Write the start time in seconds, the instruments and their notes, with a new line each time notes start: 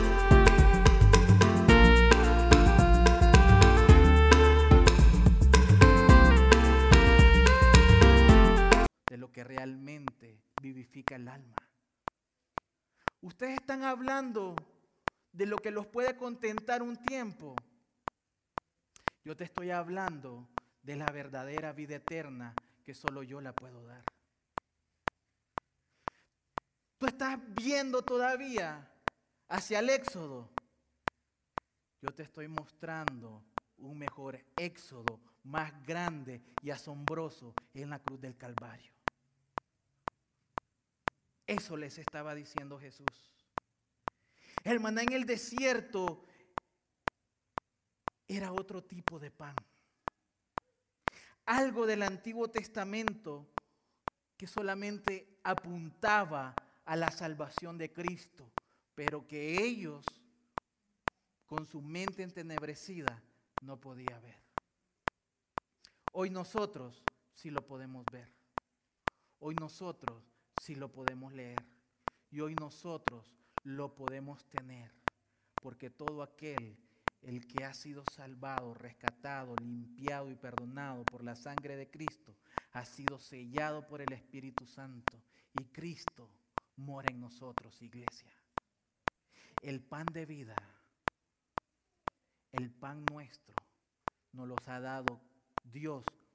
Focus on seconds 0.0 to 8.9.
Already playing: 808-style bass F1, synth keys A3 C4 F4 G4, alto saxophone G4
0.04 shaker
0.19 shaker
0.31 synth keys A3 C4 F4 G4, kick, low conga, shaker
0.46 808-style bass F1, finger snap, cross-stick, shaker
0.58 808-style bass F1, kick, low conga, shaker
0.73 high conga, shaker
0.85 finger snap, kick, cross-stick, shaker
1.01 808-style bass G1, mid tom, shaker
1.13 finger snap, cross-stick, high conga, shaker
1.28 mid tom, high conga, shaker
1.41 synth keys A3 C4 F4 G4, finger snap, cross-stick, low conga, shaker
1.55 high conga, shaker
1.68 808-style bass A#1, synth keys A#3 D4 F4 A4, alto saxophone A#4, kick, shaker
1.84 high conga, shaker
1.96 shaker
2.11 synth keys A#3 D4 F4 A4, alto saxophone G4, finger snap, cross-stick, shaker
2.24 alto saxophone F4, shaker
2.39 shaker
2.51 synth keys A#3 D4 F4 A4, finger snap, kick, cross-stick, high conga, low conga
2.66 808-style bass A1, alto saxophone G4, shaker
2.79 808-style bass A#1, alto saxophone F4, kick, low conga, shaker
2.94 high conga, shaker
3.06 finger snap, cross-stick, shaker
3.21 808-style bass A1, alto saxophone F4, shaker
3.33 808-style bass C2, alto saxophone G4, finger snap, kick, cross-stick, high conga, shaker
3.49 mid tom, high conga, shaker
3.61 808-style bass A#1, synth keys A#3 D4 F4 A4, finger snap, cross-stick, low conga, shaker
3.75 alto saxophone A4, high conga, shaker
3.88 808-style bass D2, synth keys C4 D4 F4 A4, alto saxophone A4, kick, shaker
4.04 high conga, shaker
4.16 shaker
4.31 synth keys C4 D4 F4 A4, finger snap, cross-stick, shaker
4.44 shaker
4.59 shaker
4.71 synth keys C4 D4 F4 A4, kick, low conga
4.86 808-style bass A1, finger snap, cross-stick, shaker
4.99 808-style bass A1, kick, low conga, shaker
5.13 high conga, shaker
5.26 kick, shaker
5.41 808-style bass C2, shaker
5.53 finger snap, cross-stick, high conga, shaker
5.69 mid tom, high conga, shaker
5.81 synth keys C4 D4 F4 A4, alto saxophone C5, finger snap, kick, cross-stick, low conga, shaker
5.95 high conga, shaker
6.09 808-style bass C2, synth keys A#3 C4 E4 G4, alto saxophone C5, kick, shaker
6.24 high conga, shaker
6.31 alto saxophone A#4
6.36 alto saxophone A4, shaker
6.51 synth keys A#3 C4 E4 G4, finger snap, cross-stick, shaker
6.64 shaker
6.79 shaker
6.91 synth keys A#3 C4 E4 G4, alto saxophone A#4, finger snap, kick, cross-stick, high conga, low conga
7.06 808-style bass A#1, shaker
7.19 808-style bass C2, kick, low conga, shaker
7.34 high conga, shaker
7.46 alto saxophone C5, finger snap, cross-stick, shaker
7.62 808-style bass A#1, shaker
7.73 808-style bass D2, alto saxophone A#4, finger snap, kick, cross-stick, high conga, shaker
7.89 mid tom, high conga, shaker
8.01 808-style bass C2, synth keys A#3 C4 E4 G4, alto saxophone A#4, finger snap, cross-stick, low conga, shaker
8.15 high conga, shaker
8.29 808-style bass F1, synth keys A3 C4 F4 G4, alto saxophone A4, kick, shaker
8.44 high conga, shaker
8.57 alto saxophone G4, shaker
8.72 synth keys A3 C4 F4 G4, alto saxophone F4, finger snap, cross-stick, shaker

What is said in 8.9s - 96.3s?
de lo que realmente vivifica el alma. Ustedes están hablando de lo que los puede contentar un tiempo. Yo te estoy hablando de la verdadera vida eterna que solo yo la puedo dar. Tú estás viendo todavía hacia el éxodo. yo te estoy mostrando un mejor éxodo más grande y asombroso en la cruz del Calvario. Eso les estaba diciendo Jesús. El maná en el desierto era otro tipo de pan. Algo del Antiguo Testamento que solamente apuntaba a la salvación de Cristo, pero que ellos, con su mente entenebrecida, no podía ver. Hoy nosotros sí lo podemos ver. Hoy nosotros sí lo podemos leer. Y hoy nosotros lo podemos tener. Porque todo aquel, el que ha sido salvado, rescatado, limpiado y perdonado por la sangre de Cristo, ha sido sellado por el Espíritu Santo. Y Cristo mora en nosotros, iglesia. El pan de vida el pan nuestro nos los ha dado Dios